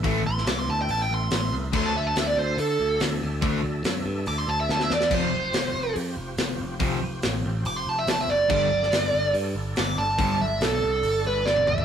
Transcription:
<<
  \new Staff \with { instrumentName = "Lead electric guitar" } { \time 4/4 \key f \lydian \tempo 4 = 142 r8 c'''8 d'''16 c'''16 a''16 g''16 a''16 g''16 c'''4 r8 | c'''16 a''16 e''16 a''16 e''16 d''16 c''8 a'4 r4 | r2 d'''16 c'''16 a''16 e''16 a''16 e''16 d''8 | c''2 r2 |
r2 d'''16 c'''16 a''16 e''16 a''16 e''16 d''8 | d''2 r4 d'''8 a''8~ | a''8 e''8 a'4. b'8 d''8 e''8 | }
  \new Staff \with { instrumentName = "Tonewheel organ" } { \time 4/4 \key f \lydian <a b e'>1 | <d' a' e''>1~ | <d' a' e''>1 | <f c' g'>1~ |
<f c' g'>1 | <g d' a'>1~ | <g d' a'>1 | }
  \new Staff \with { instrumentName = "Distorted electric guitar" } { \clef bass \time 4/4 \key f \lydian <a, e a>8 r2. r8 | <d a d'>8 r2. r8 | <d a d'>8 r2. r8 | <f, c f>8 r2. r8 |
<f, c f>8 r2. r8 | <g, d g>8 r2. r8 | <g, d g>8 r2. r8 | }
  \new Staff \with { instrumentName = "Overdriven electric guitar" } { \clef bass \time 4/4 \key f \lydian <a, e a>8 r2. r8 | <d a d'>8 r2. r8 | <d a d'>8 r2. r8 | <f, c f>8 r2. r8 |
<f, c f>8 r2. r8 | <g, d g>8 r2. r8 | <g, d g>8 r2. r8 | }
  \new Staff \with { instrumentName = "Picked electric bass" } { \clef bass \time 4/4 \key f \lydian a,,8 a,,8 c,8 d,8 a,,8 a,,8 a,,8 c,8 | d,4 d,8 d,8 d8 d,8 d,8 d,8 | d,8 d,8 fis,8 g,8 d,8 d,8 d,8 e,8 | f,,4 f,,8 f,,8 f,8 f,,8 f,,8 f,,8 |
f,,8 f,,8 a,,8 a,,8 f,,8 f,,8 f,,8 fis,,8 | g,,4 g,,8 g,,8 g,8 g,,8 g,,8 g,,8 | g,,8 g,,8 b,,8 c,8 g,,8 g,,8 g,,8 gis,,8 | }
  \new DrumStaff \with { instrumentName = "Drums" } \drummode { \time 4/4 <hho bd>8. sn16 <hho sn>4 hho4 <hho sn>4 | <cymc bd>4 <hho sn>4 hho4 <hho sn>4 | <hho bd>4 <hho sn>4 hho4 sn16 sn16 sn16 sn16 | <cymc bd>4 <hho sn>4 hho4 <hho sn>4 |
<hho bd>4 <hho sn>4 hho4 <hho sn>4 | <cymc bd>8. sn16 <hho sn>4 hho4 <hho sn>4 | <hho bd>4 <hho sn>4 hho4 sn16 tommh16 toml16 tomfh16 | }
>>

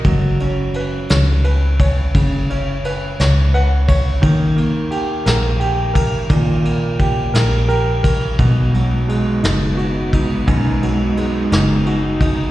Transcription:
<<
  \new Staff \with { instrumentName = "Grand piano" } { \time 6/8 \key fis \mixolydian \tempo 4. = 58 << { r2. | r2 fis''8 cis''8 | r2. | r2 ais'4 |
r2. | r2. | } \\ { fis8 cis'8 b'8 cis''8 b'8 cis''8 | cis8 cis'8 b'8 cis''8 b'4 | dis8 ais8 g'8 ais'8 g'8 ais'8 | ais,8 ais8 g'8 ais'8 g'8 ais'8 |
b,8 fis8 gis8 dis'8 fis'8 dis'8 | fis,8 fis8 gis8 dis'8 fis'8 dis'8 | } >> }
  \new Staff \with { instrumentName = "String section" } { \time 6/8 \key fis \mixolydian r2. | r2. | r2. | r2. |
<gis b dis'>2.~ | <gis b dis'>2. | }
  \new Staff \with { instrumentName = "Fingered electric bass" } { \clef bass \time 6/8 \key fis \mixolydian fis,,4. cis,4. | fis,,4. cis,4. | dis,4. ais,,4. | dis,4. ais,,4. |
b,,4. fis,,4. | b,,4. fis,,4. | }
  \new DrumStaff \with { instrumentName = "Drums" } \drummode { \time 6/8 <bd cymr>8 cymr8 cymr8 <cymr sn>8 cymr8 <bd cymr>8 | <bd cymr>8 cymr8 cymr8 <cymr sn>8 cymr8 <bd cymr>8 | <bd cymr>8 cymr8 cymr8 <cymr sn>8 cymr8 <bd cymr>8 | <bd cymr>8 cymr8 <bd cymr>8 <cymr sn>8 cymr8 <bd cymr>8 |
<bd cymr>8 cymr8 cymr8 <cymr sn>8 cymr8 <bd cymr>8 | <bd cymr>8 cymr8 cymr8 <cymr sn>8 cymr8 <bd cymr>8 | }
>>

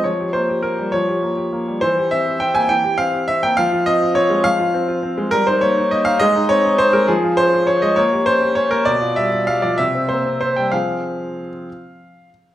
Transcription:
\new Staff \with { instrumentName = "Grand piano" } { \time 6/8 \key f \minor \tempo 4. = 68 << { des''8 c''8 bes'8 des''4. | c''8 e''8 g''16 aes''16 g''8 f''8 e''16 g''16 | f''8 ees''8 des''8 f''4. | bes'16 c''16 des''8 ees''16 f''16 ees''8 des''8 c''16 bes'16 |
aes'8 c''8 des''16 ees''16 des''8 c''8 des''16 bes'16 | d''8 e''8 f''16 d''16 e''8 c''8 c''16 g''16 | f''2~ f''8 r8 | } \\ { f16 g'16 bes16 g'16 bes16 g16 f16 g'16 bes16 g'16 bes16 g16 | e16 g'16 c'16 g'16 c'16 bes16 e16 g'16 c'16 g'16 c'16 bes16 | f16 f'16 c'16 f'16 c'16 aes16 f16 f'16 c'16 f'16 c'16 aes16 | g16 ees'16 bes16 ees'16 bes16 ees'16 aes16 ees'16 c'16 ees'16 c'16 aes16 |
f16 f'16 des'16 f'16 des'16 aes16 bes16 g'16 des'16 g'16 des'16 bes16 | b,16 f'16 g16 f'16 g16 f16 c16 c'16 bes16 c'16 bes16 g16 | <f c' aes'>4. r4. | } >> }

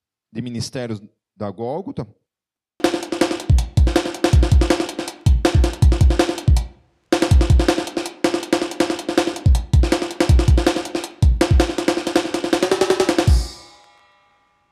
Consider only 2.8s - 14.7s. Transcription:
\new DrumStaff \with { instrumentName = "Drums" } \drummode { \time 4/4 \tempo 4 = 161 <hh sn>16 sn16 hh16 sn16 <hh sn>16 sn16 hh16 bd16 hh8 <hh bd>16 sn16 <hh sn>16 sn16 hh16 <hh sn>16 | <hh bd>16 sn16 <hh bd>16 sn16 <hh sn>16 sn16 hh16 sn16 hh8 <hh bd>8 <hh sn>16 bd16 <hh sn>16 hh16 | <hh bd>16 sn16 <hh bd>16 sn16 <hh sn>16 sn16 hh16 bd16 hh4 r8 <hh sn>16 <hh sn>16 | <hh bd>16 sn16 <hh bd>16 sn16 <hh sn>16 sn16 hh16 sn16 hh8 <hh sn>16 sn16 hh16 <hh sn>16 sn16 hh16 |
<hh sn>16 sn16 hh16 sn16 <hh sn>16 sn16 hh16 bd16 hh8 <hh bd>16 sn16 <hh sn>16 sn16 hh16 <hh sn>16 | <hh bd>16 sn16 <hh bd>16 sn16 <hh sn>16 sn16 hh16 sn16 hh8 <hh bd>8 <hh sn>16 bd16 <hh sn>16 sn16 | <hh sn>16 <hh sn>16 sn16 <hh sn>16 <hh sn>16 sn16 <hh sn>16 sn16 <hh sn>16 <hh sn>16 <hh sn>16 <hh sn>16 <hh sn>16 <hh sn>16 <hh sn>16 <hh sn>16 | <cymc bd>4 r4 r4 r4 | }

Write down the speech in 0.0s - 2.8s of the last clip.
de ministérios da Gólgota.